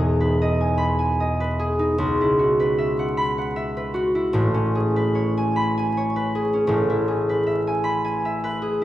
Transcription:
harp
Already playing: E1 E2 D#4 B4
0.00 G#4
0.20 B4
0.42 D#5
0.61 G#5
0.78 B5
0.99 G#5
1.20 D#5
1.40 B4
1.59 G#4
1.79 D#4
1.98 C#2
2.21 E4
2.39 F#4
2.60 B4
2.78 E5
2.99 F#5
3.17 B5
3.38 F#5
3.56 E5
3.77 B4
3.94 F#4
4.15 E4
4.33 A1 A2
4.54 C#4
4.75 G#4
4.96 B4
5.15 C#5
5.37 G#5
5.56 B5
5.78 G#5
5.97 C#5
6.16 B4
6.35 G#4
6.54 C#4
6.67 A1 A2
6.90 E4
7.08 G#4
7.29 B4
7.47 E5
7.67 G#5
7.84 B5
8.05 G#5
8.25 E5
8.44 B4
8.62 G#4

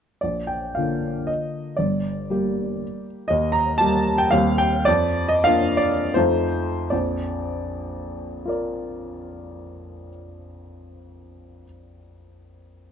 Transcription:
grand piano
0.21 A#1 D5
0.47 G5
0.75 D3 A#3 F4 F5
1.27 D#5
1.76 G1 D5
2.30 G3 A#3 G4
3.28 D#2 D#5
3.52 A#5
3.78 G3 A#3 G4 A5
4.18 G5
4.31 D#2 G3 C4 G4 F5
4.58 G5
4.85 F2 D5
5.28 D#5
5.44 A#3 D4 F4 F5
5.77 D5
6.14 F2 A3 D#4 F4 C5
6.90 A#1 F2 D5
8.45 F4 A#4 D5

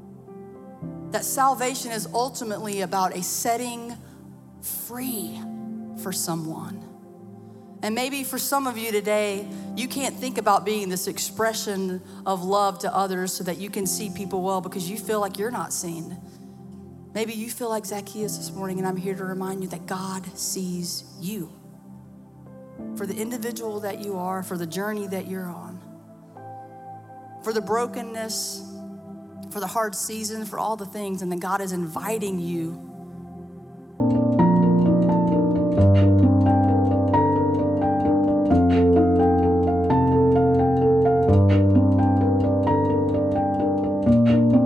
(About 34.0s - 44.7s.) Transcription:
felt piano
Already playing: A#2 C4 D4 A#4 D5 A5
34.15 D5
34.39 F3 A#5
34.62 A#4
34.85 D#4 D5
35.09 A5
35.32 D4 A#4
35.55 D5
35.77 G2 D5
36.01 D4 A#4
36.23 C4 D5
36.46 D4 G5
36.68 A#4
36.91 D5
37.13 D3 A#5
37.36 A#4
37.59 D5
37.81 G5
38.05 D4 A#4
38.28 D5
38.50 F2 F5
38.72 A4
38.96 D#4 F5
39.19 G5
39.43 A4
39.67 F5
39.90 C3 A5
40.11 A4
40.35 F5
40.59 G5
40.81 A4
41.05 F5
41.28 G2 D5
41.51 D4 A#4
41.75 C4 D5
41.98 D4 G5
42.21 A#4
42.44 D5
42.67 D3 A#5
42.90 A#4
43.14 D5
43.35 G5
43.59 D4 A#4
43.83 D5
44.06 A#2 D5
44.30 D4 A#4
44.53 C4 D5

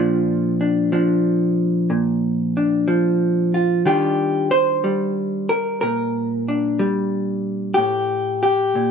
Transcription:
hollow-body jazz guitar
Already playing: A#2 F3 D4 F4
0.61 D4
0.92 F3 D4
1.90 A#2
2.57 D4
2.88 F3
3.54 F4
3.86 D#3 G3 D4 F4 G4
4.51 C5
4.84 G3
5.49 A#4
5.81 A#2 A#4
6.48 D4
6.79 G3
7.74 A2 G4
8.43 G4
8.75 A#2

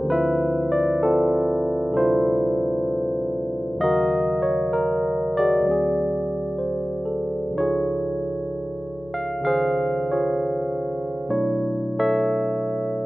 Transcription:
tine electric piano
Already playing: C5
0.00 D2 D3
0.06 F3 C4
0.10 E4 F4 B4 E5
0.72 D5
1.03 C4 F4 A4
1.91 C3 G3 D4 A4
1.97 E4 F4 C5
3.76 D#2 D#3 F#3
3.80 C#3 F#4 A#4 D#5 F5
4.42 C#5
4.73 A#4
5.37 F#4 G#4 D5
5.60 D2 D3
5.65 F#3 C4
5.71 G#4
6.58 C5
7.05 A4
7.48 C#2 C#3
7.54 F3 D#4
7.58 F4 G#4 C#5
9.14 F5
9.41 C#3 D#3 C#4 G#4
9.45 G#4 C5 F5
10.11 F4 G#4 C#5
11.29 B2 F#3 A3 D4 E4 C#5
11.99 A4 C#5 E5

